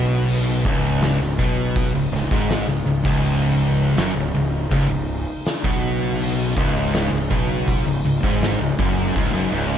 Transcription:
Already playing: B1 B2 C#3 G#3 D#4
0.28 open hi-hat
0.65 C#1 C#2, kick
1.02 snare, open hi-hat
1.21 C#1 C#2, snare
1.39 B1 B2, kick
1.76 kick, open hi-hat
1.94 C#1 C#2
2.12 C#1 C#2, snare
2.31 G#1 G#2, kick
2.50 snare, open hi-hat
2.67 C#1 C#2
2.86 C#1 C#2
3.04 C#1 C#2, kick
3.23 open hi-hat
3.97 F#1 F#2, snare, open hi-hat
4.15 C#1 C#2
4.34 C#1 C#2
4.70 C#1 C#2, kick, open hi-hat
4.89 C#1 C#2
5.46 snare, open hi-hat
5.63 B1 B2, kick
6.19 open hi-hat
6.56 C#1 C#2, kick
6.94 snare, open hi-hat
7.11 C#1 C#2, snare
7.30 B1 B2, kick
7.68 kick, open hi-hat
7.86 C#1 C#2
8.05 C#1 C#2
8.23 G#1 G#2, kick
8.42 snare, open hi-hat
8.59 C#1 C#2
8.79 F#1 F#2, kick
9.16 C#1 C#2, kick, open hi-hat
9.34 F#1 F#2
9.52 C#1 C#2

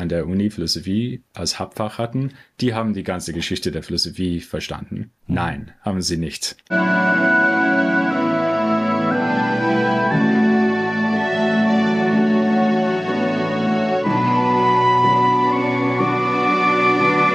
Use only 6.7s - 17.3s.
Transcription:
Already playing: A1 F#3 B3 D4 E4 C#5 F#5
7.11 B3 C#4 E4 E5
8.10 E3 B3 E4 E5
8.60 A3
9.10 B1 G3 B3 D4 E4 B4 E5 G5
9.61 E4
10.11 A1 A3 F#4 D5 A5
11.12 F#3 A3 F#4 D5 E5
11.63 D5
12.11 A3 D4 F#4 C#5
13.07 A3 B3 D4 F#4
13.56 A3
14.05 B1 F#3 B3 D4 F#4 B4 B5
14.54 F#3
15.02 F#3 B3 D4 F#4 B4 D5
15.52 C#4 C#6
16.00 F#3 B3 D4 F#4 B4 D5 D6
16.49 F#3
16.99 D2 F#3 F#4 B4

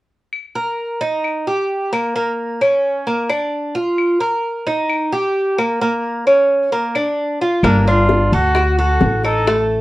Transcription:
0.33 claves
0.55 A#4
1.01 D#4
1.24 claves
1.47 G4
1.93 A#3, claves
2.16 A#3
2.61 C#4, claves
3.07 A#3
3.30 D4, claves
3.75 F4
3.98 claves
4.20 A#4
4.67 D#4
4.90 claves
5.12 G4
5.58 A#3, claves
5.81 A#3
6.27 C#4, claves
6.72 A#3
6.95 D4, claves
7.41 F4
7.63 G1 A#3 D4, high bongo, claves
7.87 D4 F4
8.09 high bongo
8.32 D2 F#4 A4, high bongo
8.55 F#4, high bongo, claves
8.79 F#4 A4
9.01 A1, high bongo, low bongo
9.24 D#4 A4, high bongo, claves
9.47 A3, high bongo

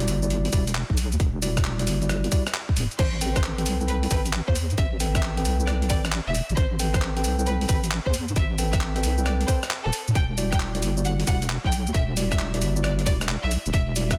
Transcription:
0.00 G3 E4 F#4 D5, closed hi-hat
0.08 G1, open hi-hat, shaker
0.23 G3 E4 F#4 D5, shaker
0.30 closed hi-hat, shaker
0.45 open hi-hat
0.53 E1 G3 E4 F#4 D5, kick, open hi-hat, shaker
0.67 closed hi-hat, shaker
0.75 clap, shaker
0.90 B1, kick
0.97 open hi-hat, shaker
1.12 E2, closed hi-hat, shaker
1.20 E1, kick, closed hi-hat, shaker
1.42 G3 E4 F#4 D5, open hi-hat, shaker
1.57 kick, cross-stick, closed hi-hat, shaker
1.65 clap, shaker
1.79 G3 E4 F#4 D5, closed hi-hat
1.87 G1, open hi-hat, shaker
2.02 G3 E4 F#4 D5, closed hi-hat, shaker
2.09 cross-stick, closed hi-hat, shaker
2.24 closed hi-hat
2.32 G3 E4 F#4 D5, kick, open hi-hat, shaker
2.47 cross-stick, closed hi-hat, shaker
2.54 clap, shaker
2.69 kick
2.77 D1, open hi-hat, shaker
2.91 closed hi-hat, shaker
2.99 A1 C5, kick, closed hi-hat, crash, shaker
3.21 C4 A4 B4 G5, open hi-hat, shaker
3.36 C5, kick, cross-stick, closed hi-hat, shaker
3.44 clap, shaker
3.58 C4 A4 B4 G5, closed hi-hat
3.66 C2, open hi-hat, shaker
3.81 C4 A4 B4 G5, shaker
3.88 B4, closed hi-hat, shaker
4.03 open hi-hat
4.11 A1 C4 A4 B4 G5, kick, open hi-hat, shaker
4.26 closed hi-hat, shaker
4.33 clap, shaker
4.48 E2 C5, kick
4.55 open hi-hat, shaker
4.70 A2, closed hi-hat, shaker
4.78 A1 E5, kick, closed hi-hat, shaker
5.00 C4 A4 B4 G5, open hi-hat, shaker
5.15 E5, kick, cross-stick, closed hi-hat, shaker
5.23 clap, shaker
5.37 C4 A4 B4 G5, closed hi-hat
5.45 C2, open hi-hat, shaker
5.60 C4 A4 B4 G5, shaker
5.67 D5, cross-stick, closed hi-hat, shaker
5.82 closed hi-hat
5.90 A1 C4 A4 B4 D5 G5, kick, open hi-hat, shaker
6.05 cross-stick, closed hi-hat, shaker
6.12 clap, shaker
6.27 E1 E5
6.35 open hi-hat, shaker
6.49 A1, closed hi-hat, shaker
6.57 A1 C5, kick, closed hi-hat, shaker
6.79 C4 A4 B4 G5, open hi-hat, shaker
6.94 C5, kick, cross-stick, closed hi-hat, shaker
7.02 clap, shaker
7.17 C4 A4 B4 G5, closed hi-hat
7.24 C2, open hi-hat, shaker
7.39 C4 A4 B4 G5, shaker
7.47 B4, closed hi-hat, shaker
7.61 open hi-hat
7.69 A1 C4 A4 B4 G5, kick, open hi-hat, shaker
7.84 closed hi-hat, shaker
7.91 clap, shaker
8.06 E2 C5, kick
8.14 open hi-hat, shaker
8.28 A2, closed hi-hat, shaker
8.36 A1 E5, kick, closed hi-hat, shaker
8.58 C4 A4 B4 G5, open hi-hat, shaker
8.73 E5, kick, cross-stick, closed hi-hat, shaker
8.81 clap, shaker
8.96 C4 A4 B4 G5, closed hi-hat
9.03 C2, open hi-hat, shaker
9.18 C4 A4 B4 G5, shaker
9.25 D5, cross-stick, closed hi-hat, shaker
9.41 closed hi-hat
9.48 C4 A4 B4 C5 G5, kick, open hi-hat, shaker
9.63 cross-stick, closed hi-hat, shaker
9.71 clap, shaker
9.85 E1 A4
9.93 open hi-hat, shaker
10.08 A2, closed hi-hat, shaker
10.15 E1 G5, kick, closed hi-hat, shaker
10.38 G3 E4 F#4 D5, open hi-hat, shaker
10.52 G5, kick, cross-stick, closed hi-hat, shaker
10.60 clap, shaker
10.75 G3 E4 F#4 D5, closed hi-hat
10.82 G1, open hi-hat, shaker
10.97 G3 E4 F#4 D5, shaker
11.05 F#5, closed hi-hat, shaker
11.20 open hi-hat
11.27 E1 G3 E4 F#4 D5 F#5, kick, open hi-hat, shaker
11.42 closed hi-hat, shaker
11.50 clap, shaker
11.64 B1 G5, kick
11.72 open hi-hat, shaker
11.87 E2, closed hi-hat, shaker
11.94 E1 E5, kick, closed hi-hat, shaker
12.17 G3 E4 F#4 D5, open hi-hat, shaker
12.32 E5, kick, cross-stick, closed hi-hat, shaker
12.39 clap, shaker
12.54 G3 E4 F#4 D5, closed hi-hat
12.62 G1, open hi-hat, shaker
12.76 G3 E4 F#4 D5, shaker
12.84 D5, cross-stick, closed hi-hat, shaker
12.99 closed hi-hat
13.06 E1 G3 E4 F#4 D5, kick, open hi-hat, shaker
13.21 cross-stick, closed hi-hat, shaker
13.29 clap, shaker
13.43 B1 E5
13.51 open hi-hat, shaker
13.66 E1, closed hi-hat, shaker
13.73 E1 E5, kick, closed hi-hat, shaker
13.96 G3 E4 F#4 D5, open hi-hat, shaker
14.11 E5, kick, cross-stick, closed hi-hat, shaker

